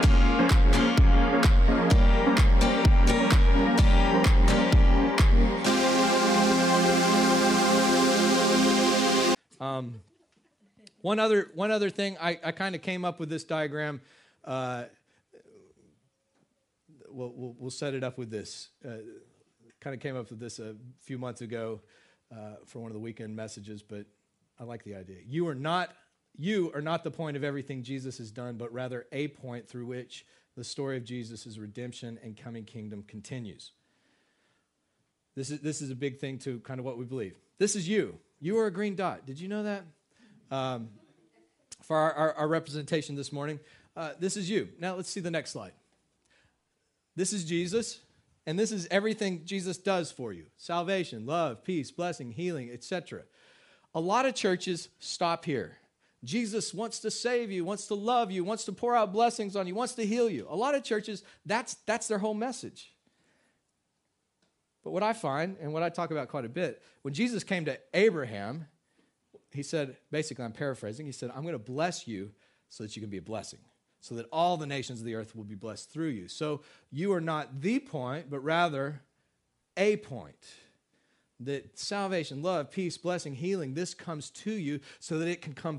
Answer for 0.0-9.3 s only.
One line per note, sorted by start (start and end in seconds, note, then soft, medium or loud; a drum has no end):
0.00 0.17 F3 medium
0.00 0.71 G#3 medium
0.00 0.71 A#3 medium
0.00 0.17 A#3 medium
0.00 3.75 C#4 medium
0.00 0.17 C#4 medium
0.00 1.88 F4 medium
0.00 0.17 G#4 medium
0.00 5.62 A#4 medium
0.00 0.17 C#5 medium
0.00 1.87 F5 medium
0.00 kick loud
0.04 0.71 C#4 medium
0.04 0.72 F4 medium
0.39 0.71 F3 medium
0.39 0.71 A#3 medium
0.39 0.71 C#4 medium
0.39 0.71 G#4 medium
0.39 0.71 C5 medium
0.50 kick loud
0.50 clap loud
0.73 0.87 F3 medium
0.73 1.88 G#3 medium
0.73 1.88 A#3 medium
0.73 0.87 A#3 medium
0.73 0.87 C#4 medium
0.73 1.89 C#4 medium
0.73 1.89 F4 medium
0.73 0.87 G#4 medium
0.73 0.87 C5 medium
0.73 clap soft
0.97 1.30 F3 medium
0.97 1.30 A#3 medium
0.97 1.30 C#4 medium
0.97 1.30 G#4 medium
0.97 1.30 F5 loud
0.97 kick loud
1.33 1.53 F3 medium
1.33 1.53 A#3 medium
1.33 1.53 C#4 medium
1.33 1.53 G#4 medium
1.33 1.53 C#5 medium
1.44 kick loud
1.44 clap loud
1.68 1.88 F3 medium
1.68 1.88 A#3 medium
1.68 1.88 C#4 medium
1.68 1.88 G#4 medium
1.68 1.88 D#5 medium
1.90 5.62 F3 medium
1.90 2.58 G3 medium
1.90 2.04 G3 medium
1.90 2.58 A#3 medium
1.90 2.04 A#3 medium
1.90 2.04 C#4 medium
1.90 2.59 C#4 medium
1.90 5.62 G4 medium
1.90 2.59 G4 medium
1.90 2.04 A#4 medium
1.90 2.04 C#5 medium
1.90 5.62 A#5 medium
1.90 kick loud
2.26 2.59 G3 medium
2.26 2.59 A#3 medium
2.26 2.59 C#4 medium
2.26 2.59 A#4 medium
2.26 2.59 C5 medium
2.38 kick loud
2.38 clap loud
2.61 3.05 G3 medium
2.61 2.74 G3 medium
2.61 3.05 A#3 medium
2.61 2.74 A#3 medium
2.61 2.74 C#4 medium
2.61 3.06 C#4 medium
2.61 3.06 G4 medium
2.61 2.74 A#4 medium
2.61 2.74 C5 medium
2.85 3.17 G3 medium
2.85 3.17 A#3 medium
2.85 3.17 C#4 medium
2.85 3.17 A#4 medium
2.85 3.17 G5 loud
2.85 kick loud
3.07 3.75 G3 medium
3.07 3.76 A#3 medium
3.07 3.76 C#4 medium
3.07 3.76 A#4 medium
3.20 3.41 G3 medium
3.20 3.41 A#3 medium
3.20 3.41 C#4 medium
3.20 3.41 A#4 medium
3.20 3.41 C#5 medium
3.32 kick loud
3.32 clap loud
3.55 3.76 G3 medium
3.55 3.76 A#3 medium
3.55 3.76 C#4 medium
3.55 3.76 A#4 medium
3.55 3.76 F5 medium
3.77 4.46 G3 medium
3.77 3.92 G3 medium
3.77 4.46 A#3 medium
3.77 3.92 A#3 medium
3.77 3.92 C#4 medium
3.77 4.46 C#4 medium
3.77 4.47 G4 medium
3.77 3.92 A#4 medium
3.77 5.64 C5 medium
3.77 3.92 C#5 medium
3.77 kick loud
4.14 4.46 G3 medium
4.14 4.46 A#3 medium
4.14 4.46 C#4 medium
4.14 4.46 A#4 medium
4.14 4.46 C5 medium
4.25 kick loud
4.25 clap loud
4.48 5.63 G3 medium
4.48 4.62 G3 medium
4.48 5.63 A#3 medium
4.48 4.62 A#3 medium
4.48 4.62 C#4 medium
4.48 5.64 C#4 medium
4.48 5.64 G4 medium
4.48 4.62 A#4 medium
4.48 4.62 C5 medium
4.48 clap soft
4.72 5.05 G3 medium
4.72 5.05 A#3 medium
4.72 5.05 C#4 medium
4.72 5.05 A#4 medium
4.72 5.05 G5 loud
4.72 kick loud
5.19 kick loud
5.19 clap loud
5.31 5.44 G3 medium
5.31 5.44 A#3 medium
5.31 5.44 C#4 medium
5.31 5.44 A#4 medium
5.31 5.44 F5 loud
5.64 9.32 F3 medium
5.64 9.30 G#3 medium
5.64 9.32 G#3 medium
5.64 9.31 C4 medium
5.64 9.32 C4 medium
5.64 9.32 F4 medium
5.64 9.33 F4 medium
5.64 9.32 G4 medium
5.64 9.34 G4 medium
5.64 9.32 C5 medium
5.64 9.32 G5 medium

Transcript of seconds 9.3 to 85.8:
Um, one other one other thing, I, I kind of came up with this diagram. Uh, we'll, we'll, we'll set it up with this. Uh, kind of came up with this a few months ago uh, for one of the weekend messages, but I like the idea. You are not you are not the point of everything Jesus has done, but rather a point through which the story of Jesus' redemption and coming kingdom continues. This is, this is a big thing to kind of what we believe. This is you. You are a green dot. Did you know that? Um, for our, our, our, representation this morning, uh, this is you. Now let's see the next slide. This is Jesus, and this is everything Jesus does for you salvation, love, peace, blessing, healing, etc. A lot of churches stop here. Jesus wants to save you, wants to love you, wants to pour out blessings on you, wants to heal you. A lot of churches, that's, that's their whole message. But what I find, and what I talk about quite a bit, when Jesus came to Abraham, he said, basically, I'm paraphrasing, he said, I'm going to bless you so that you can be a blessing, so that all the nations of the earth will be blessed through you. So you are not the point, but rather a point. That salvation, love, peace, blessing, healing, this comes to you so that it can come